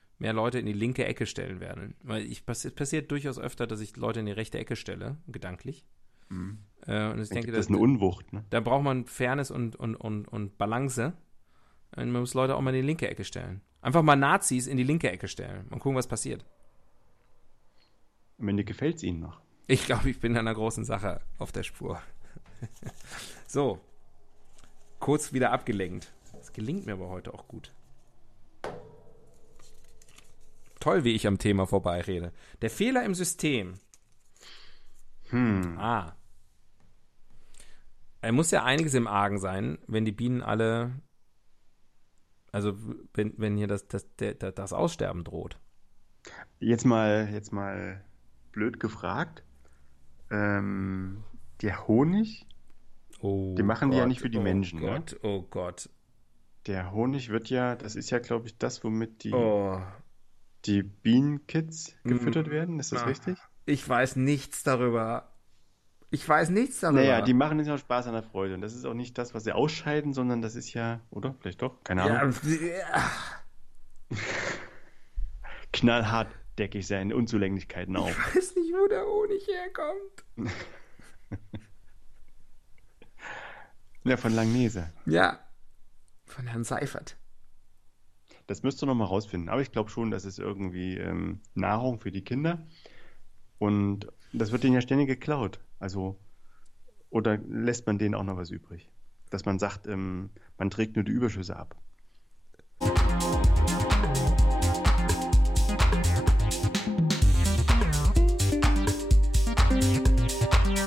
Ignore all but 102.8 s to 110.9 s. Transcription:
Already playing: string section F3 C4 D#4 G#4, ambient pad F4 C5 G#5
102.85 acid bass G#2, closed hi-hat, maracas
102.97 acid bass D#2, kick, clap, closed hi-hat, maracas
103.09 acid bass F3, closed hi-hat, maracas
103.16 ambient pad G5
103.20 open hi-hat, maracas
103.33 acid bass F1, closed hi-hat, maracas
103.44 acid bass F2, kick, closed hi-hat, maracas
103.56 acid bass D#2, closed hi-hat, maracas
103.68 acid bass F3, open hi-hat, maracas
103.80 acid bass G#2, closed hi-hat, maracas
103.91 acid bass G#3, kick, clap, closed hi-hat, maracas
104.03 acid bass C3, cross-stick, maracas
104.15 open hi-hat, maracas
104.27 acid bass G#3, kick, closed hi-hat, maracas
104.38 kick, closed hi-hat, maracas
104.51 maracas
104.62 acid bass F2, open hi-hat, maracas
104.74 closed hi-hat, maracas
104.86 acid bass G#3, kick, clap, closed hi-hat, maracas
104.98 acid bass F3, closed hi-hat, maracas
105.09 acid bass F2, cross-stick, open hi-hat, maracas
105.21 closed hi-hat, maracas
105.33 kick, closed hi-hat, maracas
105.45 closed hi-hat, maracas
105.56 kick, open hi-hat, maracas
105.69 acid bass G#3, closed hi-hat, maracas
105.80 acid bass D#2, kick, clap, closed hi-hat, maracas
105.92 acid bass F3, cross-stick, closed hi-hat, maracas
106.04 acid bass F2, open hi-hat, maracas
106.16 acid bass F3, closed hi-hat, maracas
106.27 acid bass F2, kick, cross-stick, clap, closed hi-hat, maracas
106.39 acid bass G#2, closed hi-hat, maracas
106.51 open hi-hat, maracas
106.63 acid bass G#2, closed hi-hat, maracas
106.75 snare
106.87 high tom
106.98 mid tom
107.10 snare
107.22 acid bass G2, ambient pad G4, kick, closed hi-hat, crash, sub drop, maracas
107.34 acid bass F2, maracas
107.45 acid bass G3, open hi-hat, maracas
107.58 acid bass A#2, closed hi-hat, maracas
107.69 acid bass A#3, kick, clap, closed hi-hat, maracas
107.78 acid bass D3, ambient pad D5, cross-stick, closed hi-hat, maracas
107.93 open hi-hat, maracas
108.04 acid bass A#3, kick, closed hi-hat, maracas
108.15 fm electric piano F4, ambient pad A#5, kick, closed hi-hat, maracas
108.28 closed hi-hat, maracas
108.39 acid bass G2, open hi-hat, maracas
108.52 fm electric piano D4, closed hi-hat, maracas
108.63 acid bass A#3, kick, clap, closed hi-hat, maracas
108.76 acid bass G3, closed hi-hat, maracas
108.87 acid bass G2, cross-stick, open hi-hat, maracas
108.99 closed hi-hat, maracas
109.11 kick, closed hi-hat, maracas
109.23 maracas
109.34 kick, open hi-hat, maracas
109.46 acid bass A#3, closed hi-hat, maracas
109.58 acid bass F2, kick, clap, closed hi-hat, maracas
109.70 acid bass G3, fm electric piano C4, closed hi-hat, maracas
109.81 acid bass G2, open hi-hat, maracas
109.94 acid bass G3, closed hi-hat, maracas
110.05 acid bass G2, kick, cross-stick, closed hi-hat, maracas
110.17 acid bass A#2, closed hi-hat, maracas
110.29 open hi-hat, maracas
110.41 acid bass A#2, closed hi-hat, maracas
110.53 acid bass F2, kick, clap, closed hi-hat, maracas
110.64 acid bass G3, closed hi-hat, maracas
110.76 open hi-hat, maracas

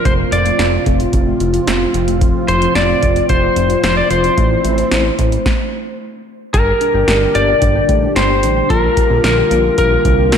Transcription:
Already playing: analog synth pad F3
0.05 analog synth bass F1, analog synth pad A2 C3 C4 F4, synth pluck A3, lead electric guitar C5, kick, closed hi-hat
0.32 analog synth bass F1, synth pluck F3, lead electric guitar D5, closed hi-hat
0.46 synth pluck A3, closed hi-hat
0.59 analog synth bass F1, synth pluck F4, snare, closed hi-hat
0.73 synth pluck F3
0.86 analog synth bass F1, synth pluck A3, kick, closed hi-hat
1.00 synth pluck F4, closed hi-hat
1.13 analog synth bass F1, synth pluck F3, kick, closed hi-hat
1.27 synth pluck A3
1.40 analog synth bass F1, synth pluck F4, closed hi-hat
1.54 synth pluck F3, closed hi-hat
1.67 analog synth bass F1, synth pluck A3, snare, closed hi-hat
1.81 synth pluck F4
1.94 analog synth bass F1, analog synth pad A2, synth pluck F3, closed hi-hat
2.08 synth pluck A3, closed hi-hat
2.21 synth pluck F3, kick, closed hi-hat
2.35 synth pluck A3
2.48 analog synth bass F1, synth pluck F4, lead electric guitar C5, closed hi-hat
2.62 synth pluck F3, closed hi-hat
2.75 analog synth bass F1, lead electric guitar D5, snare, closed hi-hat
2.89 synth pluck F4
3.02 analog synth bass F1, synth pluck F3, kick, closed hi-hat
3.16 synth pluck A3, closed hi-hat
3.29 analog synth bass F1, synth pluck F4, lead electric guitar C5, kick, closed hi-hat
3.43 synth pluck F3
3.56 analog synth bass F1, synth pluck A3, closed hi-hat
3.70 synth pluck F4, closed hi-hat
3.84 analog synth bass F1, synth pluck F3, lead electric guitar C5, snare, closed hi-hat
3.97 synth pluck A3, lead electric guitar D5
4.11 analog synth bass F1, synth pluck F4, lead electric guitar C5, closed hi-hat
4.24 synth pluck F3, closed hi-hat
4.38 analog synth bass A1, analog synth pad E3 C4 E4, synth pluck A3, kick, closed hi-hat
4.65 analog synth bass A1, synth pluck E3, closed hi-hat
4.78 synth pluck A3, closed hi-hat
4.92 analog synth bass A1, synth pluck E4, snare, closed hi-hat
5.05 synth pluck E3
5.19 analog synth bass A1, synth pluck A3, kick, closed hi-hat
5.32 synth pluck E4, closed hi-hat
5.46 kick, snare
6.54 analog synth bass G1, analog synth pad A#2 D3 G3 D4 G4, lead electric guitar A#4, synth pluck G5, kick, closed hi-hat
6.67 synth pluck G4
6.81 synth pluck D4, closed hi-hat
6.94 analog synth bass G1, synth pluck G5
7.08 analog synth bass G1, synth pluck G4, snare, closed hi-hat
7.21 synth pluck D4
7.35 analog synth bass G1, lead electric guitar D5, synth pluck G5, closed hi-hat
7.49 synth pluck G4
7.62 analog synth bass G1, synth pluck D4, kick, closed hi-hat
7.75 synth pluck G5
7.89 analog synth bass A1, synth pluck G4, kick, closed hi-hat
8.02 synth pluck D4
8.16 analog synth bass G1, lead electric guitar C5, synth pluck G5, snare, closed hi-hat
8.30 synth pluck G4
8.43 analog synth bass A1, synth pluck D4, closed hi-hat
8.57 synth pluck G5
8.70 analog synth bass A#1, analog synth pad D3 A#3 F4 G4, synth pluck F4, lead electric guitar A#4, kick, closed hi-hat
8.84 synth pluck D4
8.97 synth pluck G4, kick, closed hi-hat
9.11 analog synth bass A#1, synth pluck F4
9.24 analog synth bass A#1, synth pluck D4, lead electric guitar A#4, snare, closed hi-hat
9.38 synth pluck G4
9.51 analog synth bass A#1, synth pluck F4, closed hi-hat
9.78 analog synth bass A#1, lead electric guitar A#4, kick, closed hi-hat
9.92 synth pluck F4
10.05 analog synth bass C2, synth pluck D4, kick, closed hi-hat
10.19 synth pluck G4
10.32 analog synth bass A#1, synth pluck F4, snare, closed hi-hat

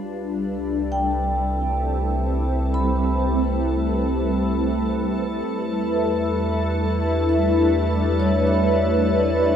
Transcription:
Already playing: ambient pad G3 D4 B4
0.01 sub bass C2, synth drone A3 A4
0.73 ambient pad C4
0.83 ambient pad E4
0.92 vibraphone G5
2.74 vibraphone B5
5.46 sub bass E2
6.12 ambient pad D4
7.29 vibraphone E5
8.20 vibraphone C#5
8.47 vibraphone E5

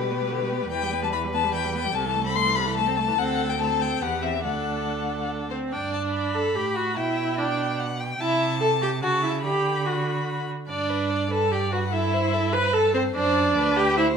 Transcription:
Already playing: cello B2, violin G4 B4
0.01 viola G3
0.11 viola B3
0.21 viola G3
0.31 viola D3
0.42 viola G3
0.52 viola B3
0.62 viola G3
0.72 cello E2, viola E3, violin B4 G5
0.82 viola G3
0.93 viola B3
1.03 viola G3, violin A5
1.13 viola E3, violin B5
1.24 viola G3
1.34 viola B3, violin A5
1.44 viola G3
1.54 viola E3, violin G5
1.64 viola G3
1.75 viola B3, violin G5
1.85 viola G3
1.95 cello C2, viola C3, violin A4 A5
2.05 viola E3
2.15 viola A3
2.25 viola C4, violin B5
2.35 viola A3, violin C6
2.46 viola E3
2.56 viola C3, violin B5
2.66 viola E3
2.76 viola A3, violin A5
2.87 viola C4
2.97 viola A3, violin A5
3.07 viola E3
3.18 cello D2, viola C4, violin A4 F#5
3.50 violin G5
3.59 viola C4, violin A4 A5
3.81 violin G5
4.01 cello E2, viola B3, violin G4 F#5
4.22 viola C4, violin E5
4.44 cello D2, viola D4, violin A4 F#5
5.50 viola C4, violin C5
5.72 cello G2, viola D4, violin D5 G5
5.93 violin A5
6.14 violin B5
6.34 viola A4, violin A5
6.55 cello A2, viola G4, violin G5
6.76 viola F#4, violin F#5
6.96 cello B2, viola E4, violin E5 G5
7.38 viola D4, violin D5 G5
7.80 violin F#5
8.00 violin G5
8.20 cello C3, viola E4, violin E5 A5
8.61 viola A4, violin A5
8.82 viola G4, violin G5
9.02 cello C#3, viola F#4, violin F#5 A5
9.23 viola E4, violin E5
9.43 cello D3, viola G4, violin G5 B5
9.86 viola F#4, violin F#5
10.69 cello G2, viola D4, violin D5
10.89 violin B4
11.10 violin D5
11.31 viola A4, violin B4 A5
11.51 viola G4, violin D5 G5
11.72 viola F#4, violin B4 F#5
11.92 viola E4, violin A4 E5
12.13 violin C5
12.33 violin A4
12.53 viola B4, violin C5 B5
12.73 viola A4, violin A4 A5
12.94 viola C4, violin C5
13.15 cello F#2, viola D4, violin C5 D5
13.56 cello D2, violin B4
13.76 viola G4, violin G5
13.97 viola E4, violin C5 E5

